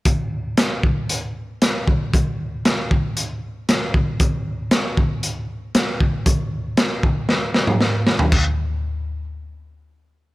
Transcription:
\new DrumStaff \with { instrumentName = "Drums" } \drummode { \time 4/4 \tempo 4 = 116 <hh bd>4 <hh sn>8 bd8 hh4 <hh sn>8 bd8 | <hh bd>4 <hh sn>8 bd8 hh4 <hh sn>8 bd8 | <hh bd>4 <hh sn>8 bd8 hh4 <hh sn>8 bd8 | <hh bd>4 <hh sn>8 bd8 sn8 sn16 toml16 sn8 sn16 tomfh16 |
<cymc bd>4 r4 r4 r4 | }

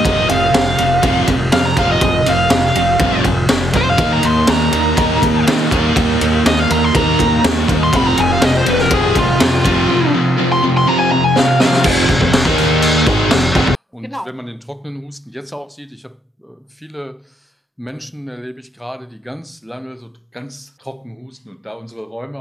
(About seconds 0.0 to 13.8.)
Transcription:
<<
  \new Staff \with { instrumentName = "Lead electric guitar" } { \time 4/4 \key f \minor \tempo 4 = 122 ees''8 f''2 r8 f''16 bes''16 f''16 ees''16~ | ees''8 f''2 r4 c''16 f''16~ | f''16 bes''16 c'''8 bes''2 r4 | r4 ees''16 f''16 bes''16 c'''16 bes''4 r8. c'''16 |
b''16 bes''16 aes''16 f''16 ees''16 c''16 b'16 bes'16 aes'8 f'4.~ | f'8 r8. c'''16 r16 c'''16 bes''16 aes''16 bes''16 aes''16 f''8 f''8 | r1 | }
  \new Staff \with { instrumentName = "Overdriven electric guitar" } { \clef bass \time 4/4 \key f \minor r1 | r1 | <ees bes ees'>4 <ees bes ees'>8 <ees bes ees'>8 <ees bes ees'>4 <ees bes ees'>8 <ees bes ees'>8 | <ees bes ees'>4 <ees bes ees'>8 <ees bes ees'>8 <ees bes ees'>4 <ees bes ees'>8 <ees bes ees'>8 |
<f, c f>4 <f, c f>8 <f, c f>8 <f, c f>4 <f, c f>8 <f, c f>8 | <f, c f>4 <f, c f>8 <f, c f>8 <f, c f>4 <f, c f>8 <f, c f>8 | <f, c f>8 <f, c>16 <f, c>8 <ees bes ees'>4~ <ees bes ees'>16 <aes, ees aes>8 <f, c>8 <f, c>16 <f, c>16 | }
  \new Staff \with { instrumentName = "Distorted electric guitar" } { \clef bass \time 4/4 \key f \minor <f, c f>8 <f, c>8 <f, c>8 <f, c>8 <f, c f>8 <f, c>8 <f, c>8 <f, c f>8 | <f, c>8 <f, c>8 <f, c>8 <f, c>8 <f, c f>8 <f, c>8 <f, c>8 <f, c>8 | <ees bes ees'>8 <ees bes>8 <ees bes>8 <ees bes>8 <ees bes ees'>8 <ees bes>8 <ees bes>8 <ees bes ees'>8 | <ees bes>8 <ees bes>8 <ees bes>8 <ees bes>8 <ees bes ees'>8 <ees bes>8 <ees bes>8 <ees bes>8 |
<f, c f>8 <f, c>8 <f, c>8 <f, c>8 <f, c f>8 <f, c>8 <f, c>8 <f, c f>8 | <f, c>8 <f, c>8 <f, c>8 <f, c>8 <f, c f>8 <f, c>8 <f, c>8 <f, c>8 | <f, c f>8 <f, c>16 <f, c>8 <ees bes ees'>4~ <ees bes ees'>16 <aes, ees aes>8 <f, c>8 <f, c>16 <f, c>16 | }
  \new Staff \with { instrumentName = "Overdriven electric guitar" } { \clef bass \time 4/4 \key f \minor <f, c f>8 <f, c>8 <f, c>8 <f, c>8 <f, c f>8 <f, c>8 <f, c>8 <f, c f>8 | <f, c>8 <f, c>8 <f, c>8 <f, c>8 <f, c f>8 <f, c>8 <f, c>8 <f, c>8 | <ees bes ees'>8 <ees bes>8 <ees bes>8 <ees bes>8 <ees bes ees'>8 <ees bes>8 <ees bes>8 <ees bes ees'>8 | <ees bes>8 <ees bes>8 <ees bes>8 <ees bes>8 <ees bes ees'>8 <ees bes>8 <ees bes>8 <ees bes>8 |
<f, c f>8 <f, c>8 <f, c>8 <f, c>8 <f, c f>8 <f, c>8 <f, c>8 <f, c f>8 | <f, c>8 <f, c>8 <f, c>8 <f, c>8 <f, c f>8 <f, c>8 <f, c>8 <f, c>8 | <f, c f>8 <f, c>16 <f, c>8 <ees bes ees'>4~ <ees bes ees'>16 <aes, ees aes>8 <f, c>8 <f, c>16 <f, c>16 | }
  \new Staff \with { instrumentName = "Fingered electric bass" } { \clef bass \time 4/4 \key f \minor f,,8 f,,8 f,,8 f,,8 f,,8 f,,8 f,8 f,,8 | f,,8 f,,8 f,,8 f,,8 f,,8 f,,8 f,,8 f,,8 | ees,8 ees,8 ees,8 ees,8 ees,8 ees,8 ees8 ees,8 | ees,8 ees,8 ees,8 ees,8 ees,8 ees,8 ees,8 ees,8 |
f,,8 f,,8 f,,8 f,,8 f,,8 f,,8 f,8 f,,8 | r1 | f,,8 f,,16 f,,8 ees,4~ ees,16 aes,,8 f,,8 f,,16 f,,16 | }
  \new DrumStaff \with { instrumentName = "Drums" } \drummode { \time 4/4 <bd cymr>8 cymr8 <cymr sn>8 cymr8 <bd cymr>8 <bd cymr>8 <cymr sn>8 <bd cymr>8 | <bd cymr>8 cymr8 <cymr sn>8 cymr8 <bd cymr>8 <bd cymr>8 <cymr sn>8 <bd cymr>8 | <bd cymr>8 cymr8 <cymr sn>8 cymr8 <bd cymr>8 <bd cymr>8 <cymr sn>8 <bd cymr>8 | <bd cymr>8 cymr8 <cymr sn>8 cymr8 <bd cymr>8 <bd cymr>8 <cymr sn>8 <bd cymr>8 |
<bd cymr>8 cymr8 <cymr sn>8 cymr16 sn16 <bd cymr>8 <bd cymr>8 <cymr sn>8 <bd cymr>8 | r4 r4 r4 sn8 sn16 sn16 | <cymc bd>8 <cymc bd>16 bd16 <cymc sn>16 bd16 cymc8 cymc8 <cymc bd>8 <cymc sn>8 <cymc bd>16 bd16 | }
>>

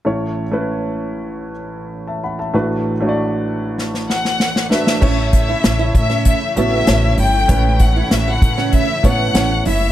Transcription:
<<
  \new Staff \with { instrumentName = "Violin section" } { \time 4/4 \key a \major \tempo 4 = 97 r1 | r2 r8 fis''4 e''8~ | e''8 e''4 e''8 e''8 e''4 g''8~ | g''8 fis''8 e''16 fis''8. e''8 fis''4 e''8 | }
  \new Staff \with { instrumentName = "Grand piano" } { \time 4/4 \key a \major << { r2. r16 <e'' a''>16 <fis'' b''>16 <e'' a''>16~ | <e'' a''>16 r2. r8. | r1 | r1 | } \\ { <a cis' e' cis''>8 r16 <a cis' e' b'>4. r4. r16 | <a d' fis' b'>8 r16 <a d' fis' cis'' d''>4. r4 r16 <a d' fis' b'>8 | <a cis' e' cis''>4. r4 <a cis' e' fis'>8 <a cis' e' cis''>8. r16 | <a cis' e' b'>4. r4 <a cis' e' cis''>8 <a cis' e' cis''>8. r16 | } >> }
  \new Staff \with { instrumentName = "Grand piano" } { \clef bass \time 4/4 \key a \major <a,, a,>1 | <a,, a,>1 | a,4. r2 r8 | a,4. r2 r8 | }
  \new Staff \with { instrumentName = "Steel-string acoustic guitar" } { \time 4/4 \key a \major r1 | r1 | cis'16 r8 e'16 r16 e'16 r16 cis'8 r16 b16 r4 r16 | cis'16 r8 e'16 r16 e'16 r16 cis'8 r16 b16 r16 cis'16 r16 e'16 r16 | }
  \new Staff \with { instrumentName = "String section" } { \clef bass \time 4/4 \key a \major r1 | r1 | <cis e a e'>1~ | <cis e a e'>1 | }
  \new Staff \with { instrumentName = "Upright bass" } { \clef bass \time 4/4 \key a \major r1 | r1 | a,,4 a,,8 a,8. r16 a,,8 a,,8 g,,8 | a,,4 a,,8 a,8. r16 a,,8 a,,8 fis,,8 | }
  \new DrumStaff \with { instrumentName = "Drums" } \drummode { \time 4/4 r4 r4 r4 r4 | r4 r4 sn16 sn16 sn16 sn16 sn16 sn16 sn16 sn16 | <cymc bd>8 <hh bd>8 <hh sn>8 <hh bd>16 sn16 <hh bd>8 hh8 <hh sn>8 hho8 | <hh bd>8 <hh bd>8 <hh sn>8 <hh bd>16 sn16 <hh bd>8 <hh bd>8 <hh sn>8 hho8 | }
>>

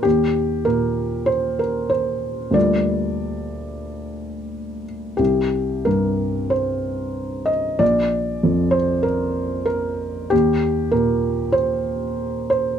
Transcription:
<<
  \new Staff \with { instrumentName = "Felt piano" } { \time 4/4 \key ees \major \tempo 4 = 94 g'4 bes'4 c''8 bes'8 c''4 | d''2.~ d''8 r8 | g'4 bes'4 c''4. ees''8 | d''4. c''8 bes'4 bes'4 |
g'4 bes'4 c''4. c''8 | }
  \new Staff \with { instrumentName = "Felt piano" } { \clef bass \time 4/4 \key ees \major ees,4 bes,2. | <d, g bes f'>1 | c,4 g,2. | bes,,4 f,2. |
ees,4 bes,2. | }
>>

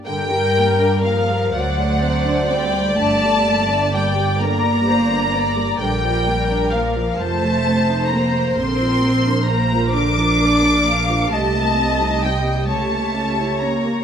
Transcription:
<<
  \new Staff \with { instrumentName = "Violin section" } { \time 6/8 \key g \minor \tempo 4. = 43 g''4 f''8 fis''4 g''8 | a''4 g''8 bes''4. | g''4 f''8 a''4 bes''8 | c'''4 bes''8 d'''4. |
a''4 g''8 a''4 ais''8 | }
  \new Staff \with { instrumentName = "Violin section" } { \time 6/8 \key g \minor bes'4. d''4.~ | d''4. bes'8 c''8 d''8 | bes'4. c''4.~ | c''4. bes'8 d''8 f''8 |
ees''4. cis''4. | }
  \new Staff \with { instrumentName = "Viola section" } { \time 6/8 \key g \minor << { bes'4. c''4. | d''2.~ | d''4. c''4. | bes'2. |
g'2. | } \\ { d16 g16 bes16 d'16 bes16 g16 fis16 a16 c'16 d'16 c'16 a16 | d16 g16 bes16 d'16 bes16 g16 d16 g16 bes16 d'16 bes16 g16 | d16 f16 bes16 d'16 bes16 f16 f16 a16 c'16 ees'16 c'16 a16 | d16 f16 bes16 d'16 bes16 f16 d16 f16 bes16 d'16 bes16 f16 |
g16 bes16 c'16 ees'16 c'16 bes16 g16 ais16 cis'16 e'16 cis'16 ais16 | } >> }
  \new Staff \with { instrumentName = "Cello section" } { \time 6/8 \key g \minor g4 f8 fis4 g8 | a4 g8 bes4. | g4 f8 a4 bes8 | c'4 bes8 d'4. |
a4 g8 a4 ais8 | }
  \new Staff \with { instrumentName = "Double bass section" } { \clef bass \time 6/8 \key g \minor g,4. d,4. | g,,2. | bes,,4. f,,4. | bes,,2. |
c,4. cis,4. | }
>>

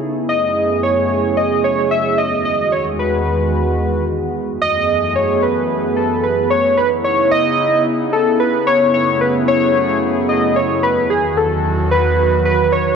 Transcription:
<<
  \new Staff \with { instrumentName = "Synth keys" } { \time 4/4 \key fis \dorian \tempo 4 = 111 r8 dis''4 cis''4 dis''8 cis''8 e''8 | dis''8 dis''8 cis''8 b'2 r8 | r8 dis''4 cis''8 b'4 a'8 b'8 | cis''8 b'8 cis''8 dis''4 r8 a'8 b'8 |
cis''8 cis''8 b'8 cis''4 r8 dis''8 cis''8 | b'8 gis'8 a'4 b'4 b'8 cis''8 | }
  \new Staff \with { instrumentName = "Ambient pad" } { \time 4/4 \key fis \dorian << { <fis, cis a e' gis'>1 | <e, gis fis'>1 | <fis, e b gis'>1 | <cis dis' e'>1 |
<fis, a e' gis'>1 | <e, fis fis'>1 | } \\ { b1 | dis1 | a1 | b1~ |
b1 | dis1 | } >> }
>>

